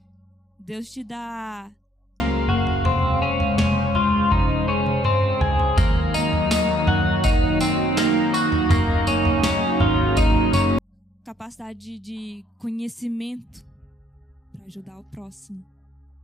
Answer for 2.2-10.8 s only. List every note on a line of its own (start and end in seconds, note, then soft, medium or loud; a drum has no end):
2.20 2.47 C#2 medium
2.20 5.74 C#3 medium
2.20 2.81 F#3 medium
2.20 2.49 A#3 medium
2.20 2.82 A#3 medium
2.20 5.73 F5 medium
2.48 2.83 F#1 medium
2.48 2.85 F#4 medium
2.67 floor tom medium
2.85 3.54 F1 medium
2.85 5.75 G#3 medium
2.85 3.22 C4 medium
2.85 5.75 C5 medium
2.85 floor tom medium
3.22 3.57 C#4 medium
3.40 floor tom medium
3.58 4.27 F1 medium
3.58 3.95 C#4 medium
3.58 snare medium
3.95 4.32 F4 medium
3.95 floor tom medium
4.32 5.37 F1 medium
4.32 4.68 D#4 medium
4.32 kick medium
4.32 high tom soft
4.50 high tom soft
4.68 5.05 C#4 medium
4.86 mid tom soft
5.04 5.41 C4 medium
5.04 mid tom medium
5.41 5.76 C#2 medium
5.41 5.78 G#4 medium
5.41 floor tom medium
5.59 floor tom medium
5.77 6.65 D#2 loud
5.77 8.67 D#3 medium
5.77 8.68 F#3 medium
5.77 10.79 A#3 medium
5.77 6.14 A#3 medium
5.77 10.79 D#4 medium
5.77 kick medium
5.77 floor tom medium
5.77 tambourine medium
6.14 6.50 D#4 medium
6.14 tambourine medium
6.33 floor tom medium
6.51 6.88 D#4 medium
6.51 snare loud
6.51 tambourine medium
6.87 8.66 F#2 medium
6.87 7.24 F#4 medium
6.87 floor tom medium
7.24 7.61 D#4 medium
7.24 kick loud
7.24 floor tom medium
7.24 tambourine medium
7.61 7.97 C4 medium
7.61 tambourine medium
7.97 8.34 A#3 medium
7.97 snare loud
7.97 tambourine medium
8.34 8.70 F#4 medium
8.34 tambourine medium
8.52 floor tom medium
8.70 9.58 F#1 loud
8.70 10.79 C#3 medium
8.70 10.79 F#3 medium
8.70 9.07 A#3 medium
8.70 floor tom medium
8.70 tambourine medium
9.07 9.43 C#4 medium
9.07 tambourine medium
9.25 floor tom medium
9.44 9.80 C#4 medium
9.44 snare loud
9.44 tambourine medium
9.80 10.50 G#1 medium
9.80 10.17 F4 medium
9.80 floor tom medium
10.17 10.53 D#4 medium
10.17 kick medium
10.17 floor tom medium
10.17 tambourine medium
10.53 10.79 F#1 loud
10.53 10.79 C#4 medium
10.53 tambourine medium